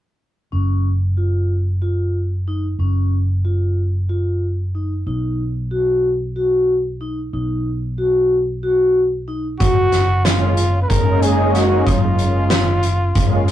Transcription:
0.52 fingered electric bass F#1, vibraphone C#4
1.17 vibraphone F4
1.82 vibraphone F4
2.48 vibraphone D#4
2.79 fingered electric bass F#1, vibraphone C#4
3.45 vibraphone F4
4.09 vibraphone F4
4.75 vibraphone D#4
5.07 fingered electric bass B1, vibraphone D#4
5.71 vibraphone F#4
6.36 vibraphone F#4
7.01 vibraphone D#4
7.33 fingered electric bass B1, vibraphone D#4
7.98 vibraphone F#4
8.63 vibraphone F#4
9.28 vibraphone D#4
9.60 fingered electric bass F#1, trumpet F#4, vibraphone F#4, kick, closed hi-hat
9.92 fingered electric bass F#1, snare, closed hi-hat
10.24 trumpet F4, vibraphone F4, snare, closed hi-hat
10.57 closed hi-hat
10.82 trumpet B4
10.88 fingered electric bass F#1, analog synth pad G#3 A#3 C#4 D#4, trumpet A#4, kick, closed hi-hat
11.22 trumpet G#4, vibraphone G#4, closed hi-hat
11.54 trumpet F#4, vibraphone F#4, snare, closed hi-hat
11.86 fingered electric bass F#1, vibraphone F#3, trumpet F4, kick, closed hi-hat
12.19 closed hi-hat
12.50 vibraphone F4, snare, closed hi-hat
12.83 closed hi-hat
13.15 fingered electric bass F#1, kick, closed hi-hat
13.47 vibraphone G#4, snare, closed hi-hat

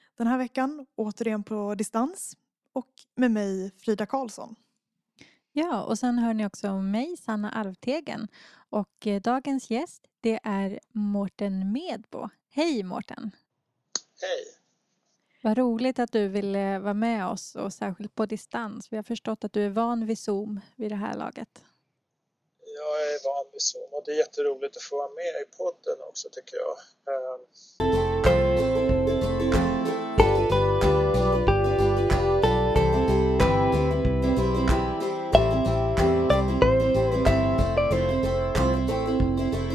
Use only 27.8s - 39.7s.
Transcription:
Already playing: twelve-string acoustic guitar A4, clean electric guitar A4
27.80 twelve-string acoustic guitar C4 E4
27.92 fingered electric bass F1, twelve-string acoustic guitar A3 C4 E4 A4, tambourine
28.24 fingered electric bass C2, twelve-string acoustic guitar F3 A3 C4 E4 A4, clean electric guitar C5, kick, clap
28.56 fingered electric bass A1, twelve-string acoustic guitar A3 C4 E4 A4, tambourine
28.75 twelve-string acoustic guitar C4 E4 A4
28.89 fingered electric bass F1, kick
29.07 twelve-string acoustic guitar C4 E4 A4
29.21 fingered electric bass F1, twelve-string acoustic guitar A3 C4 E4 A4, tambourine
29.40 twelve-string acoustic guitar C4 E4 A4
29.53 twelve-string acoustic guitar F3 A3 C4 E4 A4, kick, clap
29.85 twelve-string acoustic guitar A3 C4 E4 A4, tambourine
30.18 fingered electric bass G1, twelve-string acoustic guitar G3 D4 F4 B4, clean electric guitar A4, kick
30.35 twelve-string acoustic guitar D4 F4 B4
30.49 fingered electric bass G1, twelve-string acoustic guitar G3 D4 F4 B4, clean electric guitar B4, tambourine
30.81 fingered electric bass D2, twelve-string acoustic guitar G3 D4 F4 B4, kick, clap
31.14 fingered electric bass B1, twelve-string acoustic guitar G3 D4 F4 B4, tambourine
31.32 twelve-string acoustic guitar D4 F4 B4
31.47 fingered electric bass G1, clean electric guitar G4, kick
31.64 twelve-string acoustic guitar D4 F4 B4
31.78 fingered electric bass G1, twelve-string acoustic guitar G3 D4 F4 B4, tambourine
31.97 twelve-string acoustic guitar D4 F4 B4
32.11 fingered electric bass F1, twelve-string acoustic guitar G3 D4 F4 B4, kick, clap
32.42 fingered electric bass B1, twelve-string acoustic guitar G3 D4 F4 B4, clean electric guitar A4, tambourine
32.76 fingered electric bass C2, twelve-string acoustic guitar C3 E3 G3 C4 E4 C5, clean electric guitar A4, kick
32.93 twelve-string acoustic guitar G3 C4 E4 C5
33.08 fingered electric bass C2, twelve-string acoustic guitar G3 C4 E4 C5, tambourine
33.40 fingered electric bass G1, twelve-string acoustic guitar C3 E3 G3 C4 E4, clean electric guitar B4, kick, clap
33.72 fingered electric bass D2, twelve-string acoustic guitar G3 C4 E4 C5, tambourine
33.91 twelve-string acoustic guitar G3 C4 E4
34.05 fingered electric bass C2, kick
34.22 twelve-string acoustic guitar G3 C4 E4 C5
34.36 fingered electric bass B1, twelve-string acoustic guitar G3 C4 E4 C5, tambourine
34.54 twelve-string acoustic guitar G3 C4 E4 C5
34.68 twelve-string acoustic guitar E3 G3 C4 E4, kick, clap
35.00 twelve-string acoustic guitar G3 C4 E4 C5, tambourine
35.32 fingered electric bass A1, twelve-string acoustic guitar A2 E3 G3 C4 E4 C5, clean electric guitar E5, kick
35.50 twelve-string acoustic guitar G3 C4 E4 C5
35.65 fingered electric bass A1, twelve-string acoustic guitar G3 C4 E4 C5, tambourine
35.98 fingered electric bass E2, twelve-string acoustic guitar A2 E3 G3 C4 E4 C5, kick, clap
36.29 fingered electric bass C2, twelve-string acoustic guitar G3 C4 E4 C5, clean electric guitar D5, tambourine
36.48 twelve-string acoustic guitar G3 C4 E4 C5
36.62 fingered electric bass A1, clean electric guitar C5, kick
36.80 twelve-string acoustic guitar G3 C4 E4 C5
36.94 fingered electric bass A1, twelve-string acoustic guitar G3 C4 E4 C5, tambourine
37.09 twelve-string acoustic guitar E4 C5, clean electric guitar B4
37.14 twelve-string acoustic guitar G3 C4
37.26 fingered electric bass G1, twelve-string acoustic guitar A2 E3 G3 C4 E4 C5, clean electric guitar E5, kick, clap
37.58 fingered electric bass F1, twelve-string acoustic guitar A3 C4 E4 C5, kick, tambourine
37.78 clean electric guitar D5
37.90 fingered electric bass F1, twelve-string acoustic guitar F3 A3 C4 E4 C5, clean electric guitar C5
38.09 twelve-string acoustic guitar C4 E4 C5
38.23 fingered electric bass F1, twelve-string acoustic guitar A3 C4 E4 C5, tambourine
38.55 fingered electric bass C2, twelve-string acoustic guitar F3 A3 C4 E4 C5, kick, clap
38.74 twelve-string acoustic guitar C4 E4 C5
38.87 fingered electric bass A1, twelve-string acoustic guitar A3 C4 E4 C5, tambourine
39.06 twelve-string acoustic guitar C4 E4 C5
39.20 fingered electric bass F1, kick
39.37 twelve-string acoustic guitar C4 E4 C5
39.52 fingered electric bass F1, twelve-string acoustic guitar A3 C4 E4 C5, tambourine
39.70 twelve-string acoustic guitar C5

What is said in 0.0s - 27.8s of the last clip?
Den här veckan återigen på distans och med mig Frida Karlsson. Ja, och sen hör ni också mig, Sanna Alvtegen. Och eh, dagens gäst, det är Mårten Medbo. Hej Mårten! Hej! Vad roligt att du ville vara med oss och särskilt på distans. Vi har förstått att du är van vid Zoom vid det här laget. Jag är van vid Zoom och det är jätteroligt att få vara med i podden också tycker jag. Ehm,